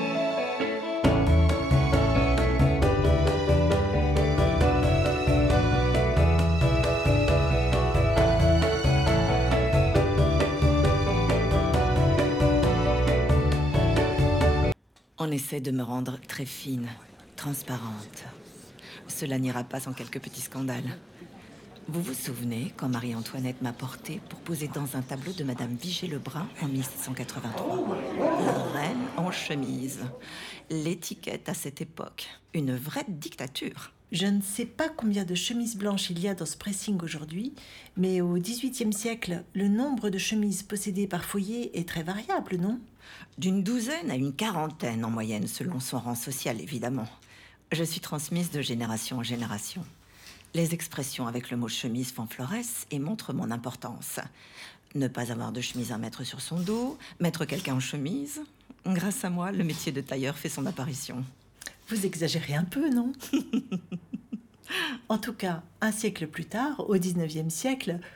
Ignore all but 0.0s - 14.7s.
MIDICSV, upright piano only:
0, 0, Header, 1, 2, 480
1, 0, Start_track
1, 0, Tempo, 445765
1, 1122, Time_signature, 4, 2, 24, 8
1, 15854, End_track
2, 0, Start_track
2, 0, Title_t, "Upright piano"
2, 0, Program_c, 0, 0
2, 0, Note_on_c, 0, 52, 47
2, 0, Note_on_c, 0, 57, 43
2, 0, Note_on_c, 0, 61, 53
2, 0, Note_on_c, 0, 73, 89
2, 139, Note_off_c, 0, 52, 0
2, 141, Note_off_c, 0, 57, 0
2, 143, Note_off_c, 0, 61, 0
2, 159, Note_on_c, 0, 76, 82
2, 176, Note_off_c, 0, 73, 0
2, 313, Note_off_c, 0, 76, 0
2, 330, Note_on_c, 0, 76, 65
2, 403, Note_off_c, 0, 76, 0
2, 403, Note_on_c, 0, 73, 80
2, 849, Note_off_c, 0, 73, 0
2, 1119, Note_on_c, 0, 64, 111
2, 1120, Note_on_c, 0, 61, 127
2, 1124, Note_on_c, 0, 69, 113
2, 1124, Note_on_c, 0, 73, 127
2, 1312, Note_off_c, 0, 61, 0
2, 1312, Note_off_c, 0, 64, 0
2, 1315, Note_off_c, 0, 69, 0
2, 1315, Note_off_c, 0, 73, 0
2, 1363, Note_on_c, 0, 69, 83
2, 1365, Note_on_c, 0, 64, 71
2, 1366, Note_on_c, 0, 73, 86
2, 1369, Note_on_c, 0, 61, 84
2, 1554, Note_off_c, 0, 69, 0
2, 1555, Note_off_c, 0, 64, 0
2, 1556, Note_off_c, 0, 73, 0
2, 1557, Note_off_c, 0, 61, 0
2, 1614, Note_on_c, 0, 61, 96
2, 1614, Note_on_c, 0, 69, 80
2, 1615, Note_on_c, 0, 64, 87
2, 1618, Note_on_c, 0, 73, 111
2, 1800, Note_off_c, 0, 61, 0
2, 1800, Note_off_c, 0, 64, 0
2, 1800, Note_off_c, 0, 69, 0
2, 1802, Note_off_c, 0, 73, 0
2, 1846, Note_on_c, 0, 64, 74
2, 1849, Note_on_c, 0, 61, 80
2, 1849, Note_on_c, 0, 69, 71
2, 1852, Note_on_c, 0, 76, 98
2, 2036, Note_off_c, 0, 64, 0
2, 2037, Note_off_c, 0, 61, 0
2, 2037, Note_off_c, 0, 69, 0
2, 2038, Note_off_c, 0, 76, 0
2, 2071, Note_on_c, 0, 61, 117
2, 2074, Note_on_c, 0, 69, 110
2, 2074, Note_on_c, 0, 73, 127
2, 2075, Note_on_c, 0, 64, 101
2, 2268, Note_off_c, 0, 61, 0
2, 2269, Note_off_c, 0, 69, 0
2, 2269, Note_off_c, 0, 73, 0
2, 2270, Note_off_c, 0, 64, 0
2, 2322, Note_on_c, 0, 61, 95
2, 2322, Note_on_c, 0, 73, 105
2, 2324, Note_on_c, 0, 64, 74
2, 2328, Note_on_c, 0, 69, 84
2, 2513, Note_off_c, 0, 61, 0
2, 2513, Note_off_c, 0, 73, 0
2, 2514, Note_off_c, 0, 64, 0
2, 2516, Note_off_c, 0, 69, 0
2, 2560, Note_on_c, 0, 61, 95
2, 2560, Note_on_c, 0, 64, 87
2, 2566, Note_on_c, 0, 69, 87
2, 2566, Note_on_c, 0, 73, 104
2, 2752, Note_off_c, 0, 61, 0
2, 2752, Note_off_c, 0, 64, 0
2, 2755, Note_off_c, 0, 69, 0
2, 2755, Note_off_c, 0, 73, 0
2, 2792, Note_on_c, 0, 64, 87
2, 2796, Note_on_c, 0, 61, 97
2, 2796, Note_on_c, 0, 69, 93
2, 2797, Note_on_c, 0, 76, 115
2, 2988, Note_off_c, 0, 64, 0
2, 2990, Note_off_c, 0, 61, 0
2, 2990, Note_off_c, 0, 69, 0
2, 2991, Note_off_c, 0, 76, 0
2, 3032, Note_on_c, 0, 62, 127
2, 3034, Note_on_c, 0, 67, 116
2, 3036, Note_on_c, 0, 74, 127
2, 3039, Note_on_c, 0, 71, 121
2, 3228, Note_off_c, 0, 62, 0
2, 3229, Note_off_c, 0, 67, 0
2, 3230, Note_off_c, 0, 74, 0
2, 3231, Note_off_c, 0, 71, 0
2, 3278, Note_on_c, 0, 71, 82
2, 3279, Note_on_c, 0, 62, 91
2, 3279, Note_on_c, 0, 67, 77
2, 3283, Note_on_c, 0, 74, 105
2, 3471, Note_off_c, 0, 67, 0
2, 3471, Note_off_c, 0, 71, 0
2, 3472, Note_off_c, 0, 62, 0
2, 3474, Note_off_c, 0, 74, 0
2, 3504, Note_on_c, 0, 67, 92
2, 3506, Note_on_c, 0, 62, 95
2, 3508, Note_on_c, 0, 74, 105
2, 3511, Note_on_c, 0, 71, 89
2, 3704, Note_off_c, 0, 67, 0
2, 3705, Note_off_c, 0, 62, 0
2, 3706, Note_off_c, 0, 74, 0
2, 3708, Note_off_c, 0, 71, 0
2, 3740, Note_on_c, 0, 74, 93
2, 3742, Note_on_c, 0, 67, 79
2, 3743, Note_on_c, 0, 62, 81
2, 3744, Note_on_c, 0, 71, 76
2, 3942, Note_off_c, 0, 74, 0
2, 3943, Note_off_c, 0, 62, 0
2, 3943, Note_off_c, 0, 67, 0
2, 3944, Note_off_c, 0, 71, 0
2, 3982, Note_on_c, 0, 62, 123
2, 3986, Note_on_c, 0, 71, 106
2, 3988, Note_on_c, 0, 74, 126
2, 3990, Note_on_c, 0, 67, 108
2, 4183, Note_off_c, 0, 62, 0
2, 4185, Note_off_c, 0, 71, 0
2, 4186, Note_off_c, 0, 74, 0
2, 4187, Note_off_c, 0, 67, 0
2, 4231, Note_on_c, 0, 62, 95
2, 4233, Note_on_c, 0, 71, 81
2, 4233, Note_on_c, 0, 74, 98
2, 4237, Note_on_c, 0, 67, 84
2, 4427, Note_off_c, 0, 62, 0
2, 4428, Note_off_c, 0, 71, 0
2, 4428, Note_off_c, 0, 74, 0
2, 4430, Note_off_c, 0, 67, 0
2, 4472, Note_on_c, 0, 71, 81
2, 4472, Note_on_c, 0, 74, 104
2, 4473, Note_on_c, 0, 62, 99
2, 4473, Note_on_c, 0, 67, 87
2, 4668, Note_off_c, 0, 62, 0
2, 4668, Note_off_c, 0, 67, 0
2, 4668, Note_off_c, 0, 71, 0
2, 4668, Note_off_c, 0, 74, 0
2, 4712, Note_on_c, 0, 62, 102
2, 4712, Note_on_c, 0, 71, 95
2, 4717, Note_on_c, 0, 67, 91
2, 4717, Note_on_c, 0, 74, 118
2, 4908, Note_off_c, 0, 62, 0
2, 4908, Note_off_c, 0, 71, 0
2, 4910, Note_off_c, 0, 67, 0
2, 4910, Note_off_c, 0, 74, 0
2, 4958, Note_on_c, 0, 62, 126
2, 4962, Note_on_c, 0, 66, 120
2, 4962, Note_on_c, 0, 74, 127
2, 4963, Note_on_c, 0, 71, 123
2, 5151, Note_off_c, 0, 62, 0
2, 5152, Note_off_c, 0, 66, 0
2, 5152, Note_off_c, 0, 74, 0
2, 5153, Note_off_c, 0, 71, 0
2, 5195, Note_on_c, 0, 71, 76
2, 5195, Note_on_c, 0, 73, 97
2, 5196, Note_on_c, 0, 62, 88
2, 5199, Note_on_c, 0, 66, 87
2, 5389, Note_off_c, 0, 62, 0
2, 5389, Note_off_c, 0, 71, 0
2, 5389, Note_off_c, 0, 73, 0
2, 5391, Note_off_c, 0, 66, 0
2, 5430, Note_on_c, 0, 66, 97
2, 5432, Note_on_c, 0, 62, 97
2, 5432, Note_on_c, 0, 71, 88
2, 5435, Note_on_c, 0, 74, 104
2, 5626, Note_off_c, 0, 66, 0
2, 5627, Note_off_c, 0, 62, 0
2, 5627, Note_off_c, 0, 71, 0
2, 5629, Note_off_c, 0, 74, 0
2, 5668, Note_on_c, 0, 62, 80
2, 5671, Note_on_c, 0, 76, 88
2, 5673, Note_on_c, 0, 66, 69
2, 5674, Note_on_c, 0, 71, 77
2, 5865, Note_off_c, 0, 62, 0
2, 5867, Note_off_c, 0, 76, 0
2, 5868, Note_off_c, 0, 66, 0
2, 5868, Note_off_c, 0, 71, 0
2, 5917, Note_on_c, 0, 62, 116
2, 5920, Note_on_c, 0, 66, 117
2, 5921, Note_on_c, 0, 71, 105
2, 5924, Note_on_c, 0, 74, 127
2, 6110, Note_off_c, 0, 62, 0
2, 6111, Note_off_c, 0, 66, 0
2, 6112, Note_off_c, 0, 71, 0
2, 6113, Note_off_c, 0, 74, 0
2, 6157, Note_on_c, 0, 62, 82
2, 6159, Note_on_c, 0, 66, 88
2, 6160, Note_on_c, 0, 71, 81
2, 6161, Note_on_c, 0, 74, 102
2, 6350, Note_off_c, 0, 62, 0
2, 6351, Note_off_c, 0, 66, 0
2, 6351, Note_off_c, 0, 71, 0
2, 6352, Note_off_c, 0, 74, 0
2, 6396, Note_on_c, 0, 66, 90
2, 6397, Note_on_c, 0, 71, 87
2, 6398, Note_on_c, 0, 62, 99
2, 6400, Note_on_c, 0, 76, 106
2, 6589, Note_off_c, 0, 66, 0
2, 6590, Note_off_c, 0, 62, 0
2, 6590, Note_off_c, 0, 71, 0
2, 6591, Note_off_c, 0, 76, 0
2, 6638, Note_on_c, 0, 71, 98
2, 6639, Note_on_c, 0, 74, 113
2, 6642, Note_on_c, 0, 64, 100
2, 6644, Note_on_c, 0, 68, 100
2, 7022, Note_off_c, 0, 71, 0
2, 7023, Note_off_c, 0, 74, 0
2, 7024, Note_off_c, 0, 64, 0
2, 7025, Note_off_c, 0, 68, 0
2, 7117, Note_on_c, 0, 64, 84
2, 7119, Note_on_c, 0, 68, 78
2, 7119, Note_on_c, 0, 71, 80
2, 7119, Note_on_c, 0, 74, 97
2, 7310, Note_off_c, 0, 64, 0
2, 7310, Note_off_c, 0, 68, 0
2, 7310, Note_off_c, 0, 71, 0
2, 7310, Note_off_c, 0, 74, 0
2, 7350, Note_on_c, 0, 64, 95
2, 7353, Note_on_c, 0, 74, 107
2, 7357, Note_on_c, 0, 68, 84
2, 7359, Note_on_c, 0, 71, 90
2, 7546, Note_off_c, 0, 64, 0
2, 7547, Note_off_c, 0, 74, 0
2, 7549, Note_off_c, 0, 68, 0
2, 7550, Note_off_c, 0, 71, 0
2, 7586, Note_on_c, 0, 64, 82
2, 7586, Note_on_c, 0, 71, 79
2, 7587, Note_on_c, 0, 74, 88
2, 7590, Note_on_c, 0, 68, 80
2, 7784, Note_off_c, 0, 64, 0
2, 7784, Note_off_c, 0, 71, 0
2, 7784, Note_off_c, 0, 74, 0
2, 7786, Note_off_c, 0, 68, 0
2, 7836, Note_on_c, 0, 71, 110
2, 7838, Note_on_c, 0, 68, 97
2, 7841, Note_on_c, 0, 64, 110
2, 7841, Note_on_c, 0, 74, 127
2, 8029, Note_off_c, 0, 71, 0
2, 8030, Note_off_c, 0, 68, 0
2, 8031, Note_off_c, 0, 64, 0
2, 8031, Note_off_c, 0, 74, 0
2, 8074, Note_on_c, 0, 71, 79
2, 8075, Note_on_c, 0, 68, 77
2, 8079, Note_on_c, 0, 64, 84
2, 8081, Note_on_c, 0, 74, 96
2, 8268, Note_off_c, 0, 68, 0
2, 8268, Note_off_c, 0, 71, 0
2, 8270, Note_off_c, 0, 64, 0
2, 8271, Note_off_c, 0, 74, 0
2, 8311, Note_on_c, 0, 64, 89
2, 8311, Note_on_c, 0, 74, 101
2, 8315, Note_on_c, 0, 71, 85
2, 8316, Note_on_c, 0, 68, 85
2, 8506, Note_off_c, 0, 64, 0
2, 8506, Note_off_c, 0, 74, 0
2, 8508, Note_off_c, 0, 71, 0
2, 8509, Note_off_c, 0, 68, 0
2, 8552, Note_on_c, 0, 68, 83
2, 8558, Note_on_c, 0, 74, 108
2, 8559, Note_on_c, 0, 64, 99
2, 8561, Note_on_c, 0, 71, 82
2, 8747, Note_off_c, 0, 68, 0
2, 8750, Note_off_c, 0, 64, 0
2, 8750, Note_off_c, 0, 74, 0
2, 8751, Note_off_c, 0, 71, 0
2, 8787, Note_on_c, 0, 64, 127
2, 8791, Note_on_c, 0, 69, 122
2, 8794, Note_on_c, 0, 73, 120
2, 8798, Note_on_c, 0, 76, 127
2, 8984, Note_off_c, 0, 64, 0
2, 8986, Note_off_c, 0, 69, 0
2, 8988, Note_off_c, 0, 73, 0
2, 8989, Note_off_c, 0, 76, 0
2, 9029, Note_on_c, 0, 64, 92
2, 9035, Note_on_c, 0, 73, 88
2, 9035, Note_on_c, 0, 76, 92
2, 9036, Note_on_c, 0, 69, 79
2, 9225, Note_off_c, 0, 64, 0
2, 9228, Note_off_c, 0, 73, 0
2, 9228, Note_off_c, 0, 76, 0
2, 9229, Note_off_c, 0, 69, 0
2, 9277, Note_on_c, 0, 64, 104
2, 9277, Note_on_c, 0, 69, 89
2, 9280, Note_on_c, 0, 73, 89
2, 9281, Note_on_c, 0, 76, 111
2, 9469, Note_off_c, 0, 64, 0
2, 9469, Note_off_c, 0, 69, 0
2, 9470, Note_off_c, 0, 73, 0
2, 9471, Note_off_c, 0, 76, 0
2, 9522, Note_on_c, 0, 73, 83
2, 9524, Note_on_c, 0, 64, 91
2, 9524, Note_on_c, 0, 69, 68
2, 9526, Note_on_c, 0, 76, 82
2, 9712, Note_off_c, 0, 64, 0
2, 9712, Note_off_c, 0, 69, 0
2, 9712, Note_off_c, 0, 73, 0
2, 9713, Note_off_c, 0, 76, 0
2, 9753, Note_on_c, 0, 64, 117
2, 9757, Note_on_c, 0, 73, 102
2, 9758, Note_on_c, 0, 69, 112
2, 9760, Note_on_c, 0, 76, 127
2, 9947, Note_off_c, 0, 64, 0
2, 9949, Note_off_c, 0, 73, 0
2, 9950, Note_off_c, 0, 69, 0
2, 9950, Note_off_c, 0, 76, 0
2, 9994, Note_on_c, 0, 64, 92
2, 9995, Note_on_c, 0, 69, 84
2, 9997, Note_on_c, 0, 73, 84
2, 9999, Note_on_c, 0, 78, 100
2, 10188, Note_off_c, 0, 64, 0
2, 10188, Note_off_c, 0, 69, 0
2, 10189, Note_off_c, 0, 73, 0
2, 10190, Note_off_c, 0, 78, 0
2, 10245, Note_on_c, 0, 69, 81
2, 10246, Note_on_c, 0, 73, 85
2, 10250, Note_on_c, 0, 64, 99
2, 10252, Note_on_c, 0, 76, 105
2, 10433, Note_off_c, 0, 69, 0
2, 10433, Note_off_c, 0, 73, 0
2, 10435, Note_off_c, 0, 64, 0
2, 10436, Note_off_c, 0, 76, 0
2, 10481, Note_on_c, 0, 64, 103
2, 10483, Note_on_c, 0, 69, 90
2, 10484, Note_on_c, 0, 73, 91
2, 10488, Note_on_c, 0, 76, 114
2, 10671, Note_off_c, 0, 64, 0
2, 10672, Note_off_c, 0, 69, 0
2, 10672, Note_off_c, 0, 73, 0
2, 10674, Note_off_c, 0, 76, 0
2, 10706, Note_on_c, 0, 71, 121
2, 10708, Note_on_c, 0, 62, 127
2, 10711, Note_on_c, 0, 74, 127
2, 10713, Note_on_c, 0, 67, 116
2, 10904, Note_off_c, 0, 71, 0
2, 10905, Note_off_c, 0, 62, 0
2, 10906, Note_off_c, 0, 74, 0
2, 10907, Note_off_c, 0, 67, 0
2, 10958, Note_on_c, 0, 62, 95
2, 10959, Note_on_c, 0, 67, 82
2, 10959, Note_on_c, 0, 74, 97
2, 10960, Note_on_c, 0, 71, 85
2, 11149, Note_off_c, 0, 62, 0
2, 11150, Note_off_c, 0, 67, 0
2, 11150, Note_off_c, 0, 74, 0
2, 11151, Note_off_c, 0, 71, 0
2, 11190, Note_on_c, 0, 67, 95
2, 11191, Note_on_c, 0, 74, 109
2, 11193, Note_on_c, 0, 62, 102
2, 11195, Note_on_c, 0, 71, 81
2, 11385, Note_off_c, 0, 67, 0
2, 11386, Note_off_c, 0, 74, 0
2, 11387, Note_off_c, 0, 62, 0
2, 11388, Note_off_c, 0, 71, 0
2, 11431, Note_on_c, 0, 62, 82
2, 11433, Note_on_c, 0, 67, 74
2, 11433, Note_on_c, 0, 71, 70
2, 11434, Note_on_c, 0, 74, 99
2, 11626, Note_off_c, 0, 62, 0
2, 11627, Note_off_c, 0, 67, 0
2, 11627, Note_off_c, 0, 71, 0
2, 11627, Note_off_c, 0, 74, 0
2, 11665, Note_on_c, 0, 67, 105
2, 11667, Note_on_c, 0, 62, 116
2, 11670, Note_on_c, 0, 71, 110
2, 11672, Note_on_c, 0, 74, 127
2, 11863, Note_off_c, 0, 67, 0
2, 11864, Note_off_c, 0, 62, 0
2, 11865, Note_off_c, 0, 71, 0
2, 11866, Note_off_c, 0, 74, 0
2, 11912, Note_on_c, 0, 62, 91
2, 11913, Note_on_c, 0, 67, 91
2, 11913, Note_on_c, 0, 74, 101
2, 11914, Note_on_c, 0, 83, 73
2, 11920, Note_on_c, 0, 71, 80
2, 12107, Note_off_c, 0, 62, 0
2, 12107, Note_off_c, 0, 67, 0
2, 12107, Note_off_c, 0, 74, 0
2, 12110, Note_off_c, 0, 71, 0
2, 12139, Note_off_c, 0, 83, 0
2, 12160, Note_on_c, 0, 67, 89
2, 12161, Note_on_c, 0, 74, 101
2, 12163, Note_on_c, 0, 62, 96
2, 12165, Note_on_c, 0, 71, 94
2, 12350, Note_off_c, 0, 67, 0
2, 12352, Note_off_c, 0, 62, 0
2, 12352, Note_off_c, 0, 74, 0
2, 12353, Note_off_c, 0, 71, 0
2, 12398, Note_on_c, 0, 62, 98
2, 12401, Note_on_c, 0, 67, 96
2, 12401, Note_on_c, 0, 71, 91
2, 12401, Note_on_c, 0, 74, 113
2, 12589, Note_off_c, 0, 62, 0
2, 12591, Note_off_c, 0, 67, 0
2, 12591, Note_off_c, 0, 71, 0
2, 12591, Note_off_c, 0, 74, 0
2, 12639, Note_on_c, 0, 62, 127
2, 12639, Note_on_c, 0, 66, 117
2, 12645, Note_on_c, 0, 71, 112
2, 12647, Note_on_c, 0, 74, 127
2, 12830, Note_off_c, 0, 62, 0
2, 12830, Note_off_c, 0, 66, 0
2, 12833, Note_off_c, 0, 71, 0
2, 12834, Note_off_c, 0, 74, 0
2, 12880, Note_on_c, 0, 62, 89
2, 12885, Note_on_c, 0, 66, 78
2, 12886, Note_on_c, 0, 74, 102
2, 12890, Note_on_c, 0, 71, 85
2, 13070, Note_off_c, 0, 62, 0
2, 13073, Note_off_c, 0, 66, 0
2, 13073, Note_off_c, 0, 74, 0
2, 13076, Note_off_c, 0, 71, 0
2, 13115, Note_on_c, 0, 62, 105
2, 13116, Note_on_c, 0, 71, 94
2, 13122, Note_on_c, 0, 66, 90
2, 13122, Note_on_c, 0, 74, 105
2, 13308, Note_off_c, 0, 62, 0
2, 13308, Note_off_c, 0, 71, 0
2, 13311, Note_off_c, 0, 66, 0
2, 13311, Note_off_c, 0, 74, 0
2, 13352, Note_on_c, 0, 74, 100
2, 13354, Note_on_c, 0, 66, 85
2, 13356, Note_on_c, 0, 62, 82
2, 13358, Note_on_c, 0, 71, 78
2, 13546, Note_off_c, 0, 74, 0
2, 13548, Note_off_c, 0, 62, 0
2, 13548, Note_off_c, 0, 66, 0
2, 13549, Note_off_c, 0, 71, 0
2, 13590, Note_on_c, 0, 66, 112
2, 13592, Note_on_c, 0, 62, 120
2, 13596, Note_on_c, 0, 71, 108
2, 13597, Note_on_c, 0, 74, 127
2, 13786, Note_off_c, 0, 62, 0
2, 13786, Note_off_c, 0, 66, 0
2, 13788, Note_off_c, 0, 71, 0
2, 13789, Note_off_c, 0, 74, 0
2, 13836, Note_on_c, 0, 62, 90
2, 13839, Note_on_c, 0, 74, 98
2, 13842, Note_on_c, 0, 66, 77
2, 13842, Note_on_c, 0, 71, 83
2, 14029, Note_off_c, 0, 62, 0
2, 14030, Note_off_c, 0, 74, 0
2, 14031, Note_off_c, 0, 71, 0
2, 14032, Note_off_c, 0, 66, 0
2, 14087, Note_on_c, 0, 62, 96
2, 14090, Note_on_c, 0, 71, 90
2, 14091, Note_on_c, 0, 66, 82
2, 14092, Note_on_c, 0, 74, 98
2, 14274, Note_off_c, 0, 62, 0
2, 14276, Note_off_c, 0, 66, 0
2, 14276, Note_off_c, 0, 71, 0
2, 14277, Note_off_c, 0, 74, 0
2, 14311, Note_on_c, 0, 66, 92
2, 14312, Note_on_c, 0, 62, 108
2, 14312, Note_on_c, 0, 74, 121
2, 14313, Note_on_c, 0, 69, 90
2, 14699, Note_off_c, 0, 62, 0
2, 14699, Note_off_c, 0, 66, 0
2, 14699, Note_off_c, 0, 69, 0
2, 14699, Note_off_c, 0, 74, 0
2, 14794, Note_on_c, 0, 73, 104
2, 14795, Note_on_c, 0, 62, 97
2, 14798, Note_on_c, 0, 69, 85
2, 14800, Note_on_c, 0, 66, 73
2, 14988, Note_off_c, 0, 62, 0
2, 14988, Note_off_c, 0, 73, 0
2, 14990, Note_off_c, 0, 69, 0
2, 14991, Note_off_c, 0, 66, 0
2, 15035, Note_on_c, 0, 66, 97
2, 15036, Note_on_c, 0, 62, 102
2, 15040, Note_on_c, 0, 69, 97
2, 15041, Note_on_c, 0, 73, 102
2, 15228, Note_off_c, 0, 66, 0
2, 15229, Note_off_c, 0, 62, 0
2, 15231, Note_off_c, 0, 69, 0
2, 15231, Note_off_c, 0, 73, 0
2, 15274, Note_on_c, 0, 66, 82
2, 15275, Note_on_c, 0, 62, 82
2, 15277, Note_on_c, 0, 69, 77
2, 15277, Note_on_c, 0, 74, 91
2, 15468, Note_off_c, 0, 62, 0
2, 15468, Note_off_c, 0, 66, 0
2, 15469, Note_off_c, 0, 69, 0
2, 15469, Note_off_c, 0, 74, 0
2, 15513, Note_on_c, 0, 62, 111
2, 15513, Note_on_c, 0, 69, 107
2, 15516, Note_on_c, 0, 66, 110
2, 15517, Note_on_c, 0, 74, 126
2, 15707, Note_off_c, 0, 69, 0
2, 15708, Note_off_c, 0, 62, 0
2, 15709, Note_off_c, 0, 66, 0
2, 15710, Note_off_c, 0, 74, 0
2, 15746, Note_on_c, 0, 66, 81
2, 15749, Note_on_c, 0, 69, 84
2, 15750, Note_on_c, 0, 62, 86
2, 15750, Note_on_c, 0, 74, 92
2, 15854, Note_off_c, 0, 62, 0
2, 15854, Note_off_c, 0, 66, 0
2, 15854, Note_off_c, 0, 69, 0
2, 15854, Note_off_c, 0, 74, 0
2, 15854, End_track
0, 0, End_of_file